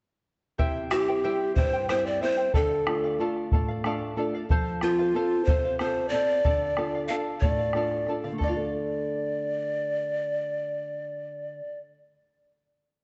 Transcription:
0.58 nylon-string guitar C3, charango E4 G4 C5 E5 G5, bombo low
0.91 nylon-string guitar G3 C4 E4, charango E4 C5 E5 G5, pan flute G4, bombo rim
1.08 charango E4 C5 G5
1.24 nylon-string guitar G3 C4 E4, charango E4 G4 C5 E5 G5
1.40 bombo rim
1.55 nylon-string guitar G2, charango E4 C5 E5 G5, pan flute C5, bombo low
1.73 charango E4 C5 G5
1.89 nylon-string guitar G3 C4 E4, charango E4 G4 C5 E5 G5, pan flute C5, bombo rim
2.06 pan flute D5
2.21 nylon-string guitar G3 C4 E4, charango E4 C5 E5 G5, pan flute C5
2.37 charango E4 C5 G5
2.54 nylon-string guitar D3, charango A4 D5 F5, pan flute A4, bombo low
2.86 nylon-string guitar A3 D4 F4, charango A4 D5 F5, bombo rim
3.04 charango D5 F5
3.18 nylon-string guitar A3 D4 F4, charango A4 D5 F5
3.36 bombo rim
3.52 nylon-string guitar A2, charango A4 D5 F5, bombo low
3.68 charango D5 F5
3.84 nylon-string guitar A3 D4 F4 F5, charango A4 D5 F5, bombo rim
4.16 nylon-string guitar A3 D4 F4 A4, charango A4 D5 F5
4.35 charango D5 F5
4.49 nylon-string guitar F3, charango A4 C5 F5, bombo low
4.81 nylon-string guitar C4 F4 A4, pan flute F4, charango A4 C5 F5, bombo rim
4.99 charango C5 F5
5.14 nylon-string guitar C4 F4 A4, charango A4 C5 F5
5.31 bombo rim
5.45 nylon-string guitar C3, charango A4, pan flute C5, bombo low
5.49 charango C5 F5
5.65 charango C5 F5
5.79 nylon-string guitar C4 F4 A4, charango A4 C5 F5, pan flute C5, bombo rim
6.09 nylon-string guitar C4 F4, pan flute D5
6.13 nylon-string guitar A4, charango A4 C5 F5
6.29 charango C5 F5
6.44 nylon-string guitar D3, charango A4 D5 F5, bombo rim, bombo low
6.77 nylon-string guitar D4 F4 A4, charango A4 D5 F5, bombo rim
6.95 charango D5 F5
7.08 nylon-string guitar D4 F4 A4, charango A4 D5 F5, pan flute F5
7.41 nylon-string guitar A2, charango A4 D5, pan flute D5, bombo rim, bombo low
7.45 charango F5
7.59 charango D5 F5
7.73 nylon-string guitar D4 F4 A4, charango A4 D5 F5, bombo rim
7.91 bombo rim
8.07 nylon-string guitar D4 F4 A4, charango A4 D5 F5, bombo rim
8.24 nylon-string guitar D3, charango D5 F5, bombo rim
8.32 nylon-string guitar A3
8.38 nylon-string guitar D4, charango A4, bombo low
8.43 pan flute D5, charango D5
8.48 nylon-string guitar F4, charango F5
8.57 nylon-string guitar A4

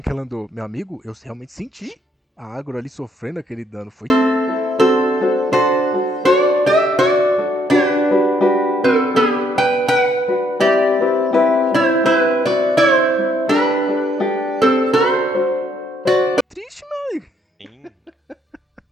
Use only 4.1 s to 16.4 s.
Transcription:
Already playing: ukulele C4 E4 A4, resonator guitar played with a steel bar C4 A4
4.47 ukulele C4 E4 A4
4.79 resonator guitar played with a steel bar C4 A4, ukulele D4 F#4 A4 C5
5.21 ukulele D4 F#4 A4 C5
5.52 ukulele D4 F#4 A4 C5, resonator guitar played with a steel bar F#4 C5
5.94 ukulele D4 F#4 A4
6.25 ukulele D4 F#4 A4 C5, resonator guitar played with a steel bar F#4 D5
6.66 ukulele D4 A4, resonator guitar played with a steel bar G4 E5
6.99 resonator guitar played with a steel bar F#4 D5
7.38 ukulele D4 F#4 A4
7.70 ukulele D4 F#4 G4 B4, resonator guitar played with a steel bar D4 B4
8.11 ukulele D4 F#4 G4 B4
8.41 ukulele D4 F#4 G4 B4
8.84 resonator guitar played with a steel bar C4 A4, ukulele D4 F#4 B4
9.15 resonator guitar played with a steel bar B3 G4, ukulele D4 G4 B4
9.56 ukulele D4 B4, resonator guitar played with a steel bar B4 G5
9.88 resonator guitar played with a steel bar B4 G5
9.99 resonator guitar played with a steel bar F#5
10.28 ukulele D4 F#4 B4
10.60 ukulele C4 E4 G4 B4, resonator guitar played with a steel bar G4 D5
11.01 ukulele C4 E4 G4 B4
11.33 ukulele C4 E4 G4 B4
11.73 ukulele C4 E4, resonator guitar played with a steel bar E4 C5
12.04 ukulele C4 E4 G4 B4, resonator guitar played with a steel bar E4 C5
12.17 resonator guitar played with a steel bar B4
12.45 ukulele C4 E4, resonator guitar played with a steel bar F#4 D5
12.77 resonator guitar played with a steel bar E4 C5
13.18 ukulele C4 E4
13.48 ukulele D4 G4 A4, resonator guitar played with a steel bar D4 B4
13.89 ukulele D4 G4 A4
14.20 ukulele D4 G4 A4
14.62 resonator guitar played with a steel bar C4 A4, ukulele D4 G4 C5
14.93 ukulele D4 F#4 A4 C5, resonator guitar played with a steel bar F#4 C5
15.35 ukulele D4 F#4 C5
16.05 ukulele D4 F#4 C5, resonator guitar played with a steel bar F#4 D5
16.37 ukulele D4 G4

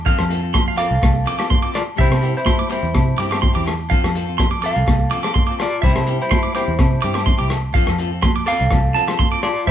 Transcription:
0.05 fingered electric bass F2, clean electric guitar F3 C4 F4 A4 F5, kick, muted conga, maracas
0.19 fingered electric bass F2, cross-stick, low agogo
0.29 clean electric guitar C4 F4 A4, closed hi-hat, muted conga, maracas
0.40 clean electric guitar C4 F4 A4, maracas
0.53 clean electric guitar C6, kick, cross-stick, high conga, low agogo, maracas
0.68 clean electric guitar F5
0.75 clean electric guitar F3 C4 F4 A4 F5 D6, maracas
0.79 closed hi-hat
0.90 fingered electric bass C2, maracas
1.02 fingered electric bass C2, kick, cross-stick, muted conga, high conga, low agogo, maracas
1.24 clean electric guitar F3 C4 F4 A4 D6, closed hi-hat, maracas
1.38 clean electric guitar C4 F4 A4 D6, cross-stick, low agogo, maracas
1.49 clean electric guitar C6, kick, high conga, maracas
1.62 clean electric guitar C4 F4 A4 D6
1.73 clean electric guitar F4 D5, cross-stick, closed hi-hat, muted conga, low agogo, maracas
1.96 fingered electric bass C2, clean electric guitar G3 C4 E4 G4 E5, kick, muted conga, maracas
2.00 clean electric guitar E4 C5
2.10 fingered electric bass C3, cross-stick, low agogo
2.21 clean electric guitar G3 C4 E4 G4, closed hi-hat, muted conga, maracas
2.34 clean electric guitar C4 E4 C5, maracas
2.46 clean electric guitar C6, kick, cross-stick, high conga, low agogo, maracas
2.59 clean electric guitar D6
2.68 clean electric guitar G3 C4 E4 G4 C5, muted clean electric guitar stroke, closed hi-hat, maracas
2.73 clean electric guitar E4
2.83 fingered electric bass E2, maracas
2.94 fingered electric bass C3, kick, cross-stick, muted conga, high conga, low agogo, maracas
3.16 fingered electric bass G2, clean electric guitar C4 E4 G4 D6, muted clean electric guitar stroke, closed hi-hat, maracas
3.29 clean electric guitar C4 G4 D6, cross-stick, low agogo, maracas
3.42 clean electric guitar C6, kick, high conga, maracas
3.53 fingered electric bass E2, clean electric guitar C4 E4 G4 D6
3.66 cross-stick, closed hi-hat, muted conga, low agogo, maracas
3.80 maracas
3.90 fingered electric bass F2, clean electric guitar C4 F4 A4 F5, muted clean electric guitar stroke, kick, muted conga, maracas
4.04 fingered electric bass F2, cross-stick, low agogo
4.13 clean electric guitar F3 C4 F4 A4, closed hi-hat, muted conga, maracas
4.26 clean electric guitar C4 F4 A4, maracas
4.38 clean electric guitar C6, kick, cross-stick, high conga, low agogo, maracas
4.51 clean electric guitar D6
4.61 clean electric guitar F3 C4 F4 A4 D6, closed hi-hat, maracas
4.66 clean electric guitar F5
4.76 fingered electric bass C2, maracas
4.86 fingered electric bass C2, kick, cross-stick, muted conga, high conga, low agogo, maracas
5.10 clean electric guitar F3 C4 F4 A4 D6, closed hi-hat, maracas
5.23 clean electric guitar C4 A4 D6, cross-stick, low agogo, maracas
5.34 clean electric guitar C6, kick, high conga, maracas
5.47 clean electric guitar F4 A4 D6
5.51 clean electric guitar C4
5.59 clean electric guitar F4 D5, cross-stick, closed hi-hat, muted conga, low agogo, maracas
5.82 fingered electric bass C2, clean electric guitar G3 C4 E4 G4 C5 E5, muted clean electric guitar stroke, kick, muted conga, maracas
5.96 fingered electric bass C3, cross-stick, low agogo
6.06 clean electric guitar G3 C4 E4 G4, closed hi-hat, muted conga, maracas
6.19 clean electric guitar C4 E4 G4 C5, maracas
6.31 clean electric guitar C6, kick, cross-stick, high conga, low agogo, maracas
6.43 clean electric guitar D6
6.54 clean electric guitar G3 C4 E4 G4 C5 D6, closed hi-hat
6.68 fingered electric bass E2
6.79 fingered electric bass C3, kick, cross-stick, muted conga, high conga, low agogo, maracas
7.02 fingered electric bass G2, clean electric guitar G3 C4 E4 G4 D6, closed hi-hat, maracas
7.14 clean electric guitar E4 G4 D6, cross-stick, low agogo, maracas
7.26 clean electric guitar C6, kick, high conga, maracas
7.38 fingered electric bass C2, clean electric guitar C4 E4 G4 D6
7.50 cross-stick, closed hi-hat, muted conga, low agogo, maracas
7.74 fingered electric bass F2, clean electric guitar F3 C4 F4 A4 F5, kick, muted conga, maracas
7.87 fingered electric bass F2, cross-stick, low agogo
7.97 clean electric guitar F3 C4 F4 A4, closed hi-hat, muted conga, maracas
8.11 clean electric guitar C4 A4, muted clean electric guitar stroke, maracas
8.22 clean electric guitar C6, kick, cross-stick, high conga, low agogo, maracas
8.36 clean electric guitar D6
8.46 clean electric guitar F3 C4 F4 A4 F5 D6, closed hi-hat, maracas
8.61 fingered electric bass C2, maracas
8.71 fingered electric bass C2, kick, cross-stick, muted conga, high conga, low agogo, maracas
8.94 clean electric guitar F3 C4 F4 A4 A5, closed hi-hat, maracas
9.07 clean electric guitar C4 F4 A4, muted clean electric guitar stroke, cross-stick, low agogo, maracas
9.19 clean electric guitar C6, kick, high conga, maracas
9.31 clean electric guitar C4 F4 A4 D6
9.43 clean electric guitar F4 D5, cross-stick, closed hi-hat, low agogo, maracas
9.66 clean electric guitar G3, muted clean electric guitar stroke

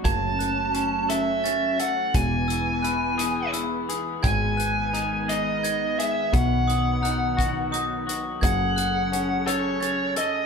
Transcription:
Already playing: string section F#3
0.04 picked electric bass F#1, clean electric guitar F#2, string section A3 C#4, lead electric guitar A5, glockenspiel G#6, kick, closed hi-hat
0.39 glockenspiel F#6, closed hi-hat
0.74 clean electric guitar C#4, closed hi-hat
1.09 clean electric guitar A4, lead electric guitar E5, closed hi-hat
1.44 clean electric guitar C#4, glockenspiel A6, closed hi-hat
1.80 clean electric guitar A4, lead electric guitar F#5, closed hi-hat
2.14 picked electric bass E1, clean electric guitar E2, string section E3 G#3 B3, lead electric guitar G#5, kick, closed hi-hat
2.48 glockenspiel E6, closed hi-hat
2.83 clean electric guitar E4, glockenspiel F#6, closed hi-hat
3.18 clean electric guitar G#4, closed hi-hat
3.53 clean electric guitar E4, glockenspiel E6, closed hi-hat
3.89 clean electric guitar G#4, closed hi-hat
4.23 picked electric bass G#1, clean electric guitar G#2, string section D#3, lead electric guitar G#5, glockenspiel G#6, kick, closed hi-hat
4.57 glockenspiel F#6, closed hi-hat
4.93 clean electric guitar D#4, closed hi-hat
5.28 clean electric guitar G#4, lead electric guitar D#5, closed hi-hat
5.63 glockenspiel G#6, closed hi-hat
5.99 clean electric guitar G#4, lead electric guitar E5, closed hi-hat
6.33 picked electric bass B1, clean electric guitar B2, string section D#3 F#3, lead electric guitar F#5, kick, closed hi-hat
6.67 glockenspiel D#6, closed hi-hat
7.02 clean electric guitar D#4, glockenspiel F#6, closed hi-hat
7.37 clean electric guitar F#4, kick, closed hi-hat
7.72 clean electric guitar D#4, glockenspiel D#6, closed hi-hat
8.07 clean electric guitar F#4, closed hi-hat
8.41 picked electric bass F#1, clean electric guitar F#2, string section C#3 A3, lead electric guitar F#5, glockenspiel G#6, kick, closed hi-hat
8.76 glockenspiel F#6, closed hi-hat
9.12 clean electric guitar C#4, closed hi-hat
9.47 clean electric guitar A4, lead electric guitar C#5, closed hi-hat
9.80 clean electric guitar C#4, glockenspiel A6, closed hi-hat
10.16 clean electric guitar A4, lead electric guitar D#5, closed hi-hat

